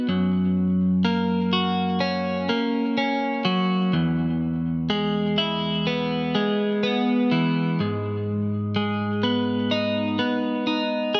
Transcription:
0, 0, Header, 1, 2, 480
1, 0, Start_track
1, 0, Tempo, 961538
1, 42, Time_signature, 4, 2, 24, 8
1, 5589, End_track
2, 0, Start_track
2, 0, Title_t, "Clean electric guitar"
2, 0, Program_c, 0, 27
2, 43, Note_on_c, 0, 42, 59
2, 522, Note_on_c, 0, 58, 56
2, 763, Note_on_c, 0, 66, 61
2, 1001, Note_on_c, 0, 61, 64
2, 1238, Note_off_c, 0, 58, 0
2, 1244, Note_off_c, 0, 42, 0
2, 1244, Note_on_c, 0, 58, 55
2, 1480, Note_off_c, 0, 61, 0
2, 1486, Note_on_c, 0, 61, 59
2, 1721, Note_on_c, 0, 54, 56
2, 1963, Note_off_c, 0, 54, 0
2, 1964, Note_off_c, 0, 58, 0
2, 1964, Note_off_c, 0, 66, 0
2, 1964, Note_on_c, 0, 40, 60
2, 1965, Note_off_c, 0, 61, 0
2, 2446, Note_on_c, 0, 56, 63
2, 2685, Note_on_c, 0, 64, 66
2, 2930, Note_on_c, 0, 59, 61
2, 3163, Note_off_c, 0, 56, 0
2, 3164, Note_off_c, 0, 40, 0
2, 3169, Note_on_c, 0, 56, 57
2, 3405, Note_off_c, 0, 59, 0
2, 3411, Note_on_c, 0, 59, 64
2, 3651, Note_on_c, 0, 52, 57
2, 3885, Note_off_c, 0, 64, 0
2, 3887, Note_off_c, 0, 56, 0
2, 3888, Note_off_c, 0, 52, 0
2, 3888, Note_off_c, 0, 59, 0
2, 3895, Note_on_c, 0, 44, 57
2, 4374, Note_on_c, 0, 56, 51
2, 4610, Note_on_c, 0, 59, 48
2, 4849, Note_on_c, 0, 63, 58
2, 5081, Note_off_c, 0, 59, 0
2, 5087, Note_on_c, 0, 59, 49
2, 5090, Note_off_c, 0, 44, 0
2, 5324, Note_off_c, 0, 63, 0
2, 5326, Note_on_c, 0, 63, 53
2, 5564, Note_on_c, 0, 68, 56
2, 5569, Note_off_c, 0, 56, 0
2, 5589, Note_off_c, 0, 59, 0
2, 5589, Note_off_c, 0, 63, 0
2, 5589, Note_off_c, 0, 68, 0
2, 5589, End_track
0, 0, End_of_file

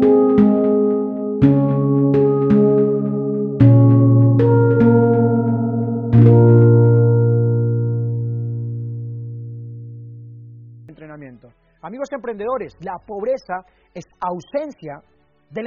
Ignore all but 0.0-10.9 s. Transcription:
0, 0, Header, 1, 2, 480
1, 0, Start_track
1, 0, Tempo, 708383
1, 959, Time_signature, 6, 3, 24, 8
1, 1929, Tempo, 770218
1, 2889, Tempo, 837989
1, 3369, Tempo, 903614
1, 3849, Tempo, 940439
1, 6277, End_track
2, 0, Start_track
2, 0, Title_t, "Handpan"
2, 0, Program_c, 0, 114
2, 0, Note_on_c, 0, 56, 64
2, 16, Note_on_c, 0, 68, 59
2, 249, Note_off_c, 0, 56, 0
2, 250, Note_off_c, 0, 68, 0
2, 257, Note_on_c, 0, 56, 70
2, 727, Note_off_c, 0, 56, 0
2, 961, Note_on_c, 0, 49, 60
2, 971, Note_on_c, 0, 61, 68
2, 1445, Note_off_c, 0, 61, 0
2, 1450, Note_on_c, 0, 68, 57
2, 1688, Note_off_c, 0, 68, 0
2, 1695, Note_on_c, 0, 56, 66
2, 2167, Note_off_c, 0, 56, 0
2, 2374, Note_off_c, 0, 49, 0
2, 2399, Note_on_c, 0, 46, 63
2, 2402, Note_on_c, 0, 61, 66
2, 2892, Note_off_c, 0, 61, 0
2, 2893, Note_on_c, 0, 70, 54
2, 3127, Note_off_c, 0, 70, 0
2, 3128, Note_on_c, 0, 58, 65
2, 3606, Note_off_c, 0, 58, 0
2, 3828, Note_off_c, 0, 46, 0
2, 3849, Note_on_c, 0, 46, 62
2, 3854, Note_on_c, 0, 58, 48
2, 3874, Note_on_c, 0, 62, 42
2, 3894, Note_on_c, 0, 65, 45
2, 3916, Note_on_c, 0, 70, 48
2, 5840, Note_off_c, 0, 46, 0
2, 5846, Note_off_c, 0, 58, 0
2, 5866, Note_off_c, 0, 62, 0
2, 5885, Note_off_c, 0, 65, 0
2, 5907, Note_off_c, 0, 70, 0
2, 6277, End_track
0, 0, End_of_file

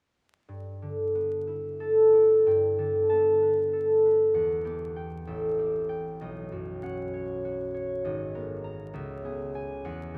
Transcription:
0, 0, Header, 1, 2, 480
1, 0, Start_track
1, 0, Tempo, 653595
1, 364, Time_signature, 6, 3, 24, 8
1, 1801, Tempo, 632244
1, 2761, Tempo, 621762
1, 5161, Tempo, 603015
1, 7825, End_track
2, 0, Start_track
2, 0, Title_t, "Harp"
2, 0, Program_c, 0, 46
2, 356, Note_on_c, 0, 43, 49
2, 604, Note_on_c, 0, 50, 43
2, 845, Note_on_c, 0, 59, 43
2, 1081, Note_on_c, 0, 64, 49
2, 1322, Note_on_c, 0, 69, 61
2, 1555, Note_off_c, 0, 64, 0
2, 1563, Note_on_c, 0, 64, 49
2, 1802, Note_off_c, 0, 43, 0
2, 1809, Note_on_c, 0, 43, 54
2, 1815, Note_on_c, 0, 79, 48
2, 1821, Note_off_c, 0, 50, 0
2, 1823, Note_off_c, 0, 64, 0
2, 2046, Note_off_c, 0, 69, 0
2, 2051, Note_on_c, 0, 50, 42
2, 2055, Note_on_c, 0, 69, 46
2, 2285, Note_off_c, 0, 59, 0
2, 2288, Note_on_c, 0, 81, 62
2, 2294, Note_on_c, 0, 59, 39
2, 2537, Note_on_c, 0, 71, 46
2, 2762, Note_off_c, 0, 69, 0
2, 2771, Note_on_c, 0, 69, 44
2, 3012, Note_off_c, 0, 71, 0
2, 3021, Note_on_c, 0, 71, 43
2, 3242, Note_on_c, 0, 40, 56
2, 3247, Note_on_c, 0, 78, 51
2, 3258, Note_off_c, 0, 81, 0
2, 3261, Note_off_c, 0, 50, 0
2, 3262, Note_off_c, 0, 43, 0
2, 3262, Note_off_c, 0, 69, 0
2, 3470, Note_off_c, 0, 59, 0
2, 3477, Note_on_c, 0, 59, 43
2, 3481, Note_on_c, 0, 67, 48
2, 3713, Note_off_c, 0, 79, 0
2, 3723, Note_on_c, 0, 79, 60
2, 3960, Note_on_c, 0, 33, 55
2, 3965, Note_on_c, 0, 76, 49
2, 3976, Note_off_c, 0, 59, 0
2, 3976, Note_off_c, 0, 78, 0
2, 3977, Note_off_c, 0, 40, 0
2, 3984, Note_off_c, 0, 71, 0
2, 4194, Note_off_c, 0, 67, 0
2, 4203, Note_on_c, 0, 60, 43
2, 4206, Note_on_c, 0, 67, 44
2, 4430, Note_off_c, 0, 79, 0
2, 4439, Note_on_c, 0, 79, 64
2, 4685, Note_on_c, 0, 75, 51
2, 4688, Note_on_c, 0, 35, 59
2, 4701, Note_off_c, 0, 79, 0
2, 4705, Note_off_c, 0, 67, 0
2, 4706, Note_off_c, 0, 33, 0
2, 4706, Note_off_c, 0, 60, 0
2, 4706, Note_off_c, 0, 76, 0
2, 4921, Note_on_c, 0, 42, 45
2, 4927, Note_on_c, 0, 66, 46
2, 5163, Note_on_c, 0, 61, 49
2, 5163, Note_on_c, 0, 78, 70
2, 5406, Note_on_c, 0, 73, 54
2, 5646, Note_off_c, 0, 66, 0
2, 5656, Note_on_c, 0, 66, 50
2, 5882, Note_off_c, 0, 73, 0
2, 5891, Note_on_c, 0, 73, 54
2, 6122, Note_off_c, 0, 75, 0
2, 6132, Note_on_c, 0, 75, 55
2, 6136, Note_on_c, 0, 32, 62
2, 6151, Note_off_c, 0, 42, 0
2, 6151, Note_off_c, 0, 78, 0
2, 6152, Note_off_c, 0, 61, 0
2, 6152, Note_off_c, 0, 73, 0
2, 6154, Note_off_c, 0, 35, 0
2, 6156, Note_off_c, 0, 66, 0
2, 6373, Note_on_c, 0, 59, 50
2, 6375, Note_on_c, 0, 70, 55
2, 6606, Note_on_c, 0, 82, 74
2, 6840, Note_on_c, 0, 37, 62
2, 6848, Note_on_c, 0, 76, 60
2, 6865, Note_off_c, 0, 82, 0
2, 6867, Note_off_c, 0, 75, 0
2, 6868, Note_off_c, 0, 32, 0
2, 6868, Note_off_c, 0, 70, 0
2, 7079, Note_off_c, 0, 59, 0
2, 7086, Note_on_c, 0, 59, 50
2, 7092, Note_on_c, 0, 68, 56
2, 7330, Note_on_c, 0, 80, 77
2, 7566, Note_on_c, 0, 40, 69
2, 7567, Note_on_c, 0, 78, 62
2, 7578, Note_off_c, 0, 37, 0
2, 7582, Note_off_c, 0, 68, 0
2, 7583, Note_off_c, 0, 80, 0
2, 7798, Note_on_c, 0, 47, 51
2, 7825, Note_off_c, 0, 40, 0
2, 7825, Note_off_c, 0, 47, 0
2, 7825, Note_off_c, 0, 59, 0
2, 7825, Note_off_c, 0, 76, 0
2, 7825, Note_off_c, 0, 78, 0
2, 7825, End_track
0, 0, End_of_file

